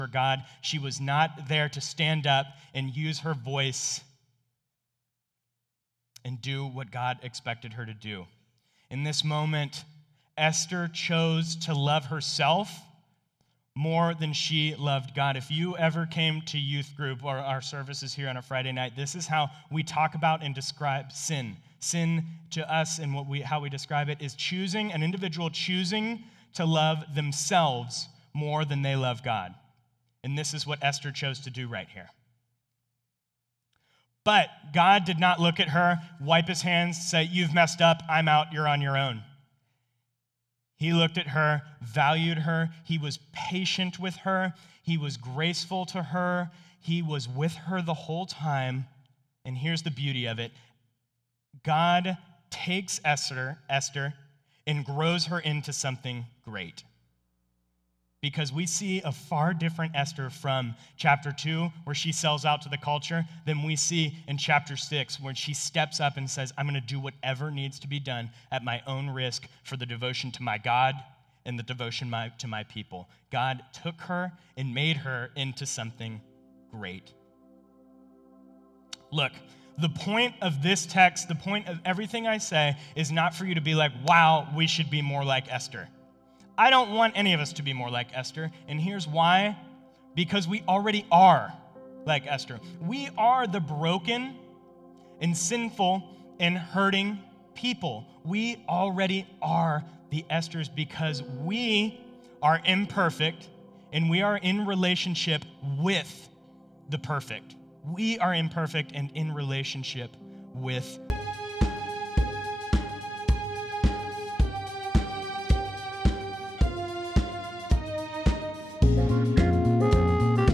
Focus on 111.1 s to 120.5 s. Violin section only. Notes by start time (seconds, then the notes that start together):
Already playing: G#4 G#5
113.29 G#4 G#5
114.40 G4 G5
116.61 F4 F5
117.71 D#4 D#5